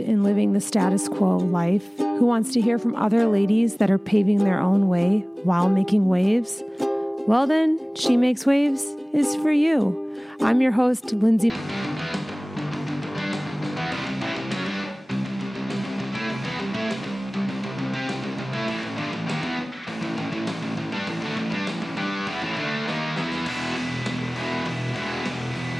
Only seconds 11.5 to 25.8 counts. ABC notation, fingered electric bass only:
X:1
M:4/4
L:1/16
Q:1/4=101
K:Em
V:1 name="Fingered electric bass" clef=bass
G,,, C,, G,,, E,, G,,, G,,,2 G,,, G,,, G,,, G,,, G,, G,,, G,,, G,,, E,, | C,, C,, A,,, C,, F,, G,, z2 C,, C,, C,, C,, C,, C,, C,, A,, | C,, E,, C,, A,, C,, C,,2 C,, C,, C,, C,, C, C,, C,, C,, A,, | A,,, A,,, G,,, A,,, ^D,, E,, z2 A,,, A,,, A,,, A,,, A,,, A,,, A,,, G,, |
A,,, D,, A,,, G,, A,,, A,,, G,,2 E,, A,,, D,,2 ^D,,2 E,,2 | E,,,2 E,,,2 E,,,2 E,,,2 E,,,2 E,,,2 E,,,2 E,,,2 |]